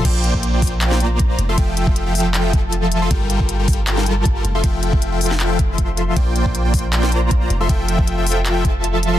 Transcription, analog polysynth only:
X:1
M:4/4
L:1/16
Q:"Swing 16ths" 1/4=157
K:F
V:1 name="Analog polysynth"
[B,Fcdg]2 [B,Fcdg]3 [B,Fcdg] [B,Fcdg]4 [B,Fcdb]4 z [F,FAec'] | [F,FAeg]2 [F,FAeg]3 [F,FAeg] [F,FAeg]4 [F,FAea]4- [F,FAea] [F,FAec'] | [G,FABg]2 [G,FABg]3 [G,FABg] [G,FABg]4 [G,FABa]4 z [F,FAec'] | [F,FAeg]2 [F,FAeg]3 [F,FAeg] [F,FAeg]4 z [F,FAec']4- [F,FAec'] |
[B,Fcdg]2 [B,Fcdg]3 [B,Fcdg] [B,Fcdg]4 [B,Fcdb]4 z [F,FAec'] | [F,FAeg]2 [F,FAeg]3 [F,FAeg] [F,FAeg]4 [F,FAea]4- [F,FAea] [F,FAec'] |]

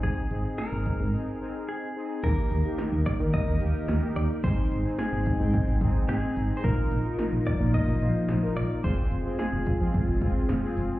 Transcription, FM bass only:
X:1
M:4/4
L:1/16
Q:1/4=109
K:Eb
V:1 name="FM bass" clef=bass
A,,, z A,,, z2 A,,, z A,, z8 | E,, z E,, z2 E,, z E, z E,, E,, z E,, z E,, z | A,,, z A,,, z2 A,,, z A,, z A,,, A,,, z A,,, z A,,, z | B,,, z B,,, z2 B,,, z B,, z B,,, B,,, z B,,, z B,,, z |
F,,, z F,,, z2 F,,, z F,, z F,,, F,,, z F,,, z F,,, z |]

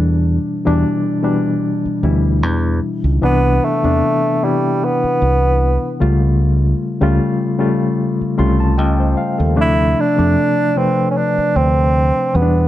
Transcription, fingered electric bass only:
X:1
M:4/4
L:1/16
Q:"Swing 16ths" 1/4=76
K:Ddor
V:1 name="Fingered electric bass" clef=bass
E,,2 z E,, z6 D,,2 E,,2 z _D,, | C,,2 z E,, z6 C,,3 z ^C,,2- | ^C,,2 z C,, z6 ^B,,,2 C,,2 z _E,, | D,,2 z F,, z6 D,,3 z E,,2 |]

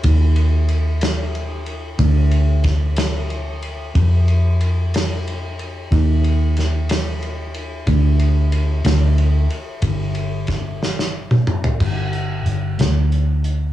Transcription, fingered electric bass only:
X:1
M:6/8
L:1/8
Q:3/8=61
K:Cdor
V:1 name="Fingered electric bass" clef=bass
E,,6 | D,,6 | F,,6 | E,,6 |
D,,3 D,,2 z | G,,,6 | G,,,2 G,,, D,,3 |]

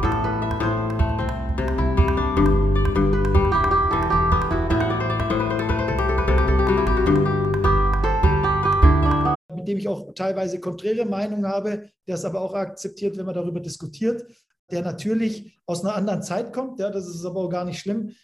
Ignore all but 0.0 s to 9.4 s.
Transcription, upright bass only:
X:1
M:12/8
L:1/8
Q:3/8=102
K:G
V:1 name="Upright bass" clef=bass
A,,,3 A,,,3 C,,2 C,, C,,2 C,, | G,,,3 G,,,3 E,,,2 E,,, E,,,2 E,,, | A,,,3 A,,,3 C,,2 C,, C,,2 A,,, | G,,,3 G,,,3 G,,,3 D,,3 |]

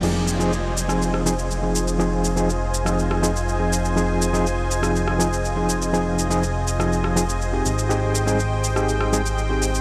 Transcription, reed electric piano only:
X:1
M:4/4
L:1/16
Q:1/4=122
K:Fm
V:1 name="Reed electric piano"
[F,CEA]3 [F,CEA] z3 [F,CEA]3 [F,CEA] z2 [F,CEA]3 | [F,CEA]3 [F,CEA] z3 [F,CEA]3 [F,CEA] z2 [F,CEA]3 | [F,CEA]3 [F,CEA] z3 [F,CEA]3 [F,CEA] z2 [F,CEA]3 | [F,CEA]3 [F,CEA] z3 [F,CEA]3 [F,CEA] z2 [CEGA]3 |
[CEGA]3 [G,CEA] z3 [CEGA]3 [G,CEA] z2 [CEGA]3 |]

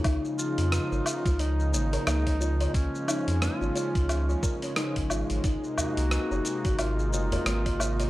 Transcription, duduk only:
X:1
M:4/4
L:1/8
Q:"Swing 16ths" 1/4=89
K:Db
V:1 name="Duduk"
z F3 E E3 | D2 F4 z2 | z G3 F F3 |]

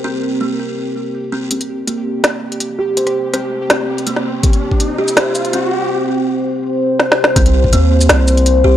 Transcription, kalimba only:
X:1
M:4/4
L:1/8
Q:"Swing 16ths" 1/4=164
K:Dblyd
V:1 name="Kalimba"
C z B, z4 C | C z B, z4 G | c2 C2 C z B, z | z3 G c2 C2 |
z8 | C z B, z4 G |]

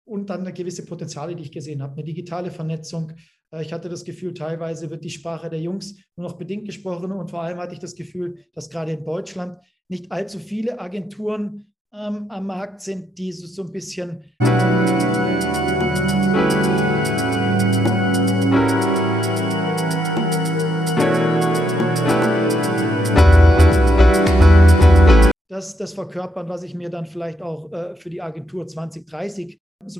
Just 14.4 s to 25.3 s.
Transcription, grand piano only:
X:1
M:4/4
L:1/16
Q:1/4=110
K:Edor
V:1 name="Grand piano"
[G,DEFB]12- [G,DEFB]2 [A,CEGB]2- | [A,CEGB]12- [A,CEGB]2 [G,CEF^A]2- | [G,CEF^A]16 | [B,,A,DEFc]8 [A,DEGB]8 |
[G,DEFB]3 [G,DEFB]3 [G,DEFB]3 [G,DEFB]3 [G,DEFB]2 [A,CEGB]2 |]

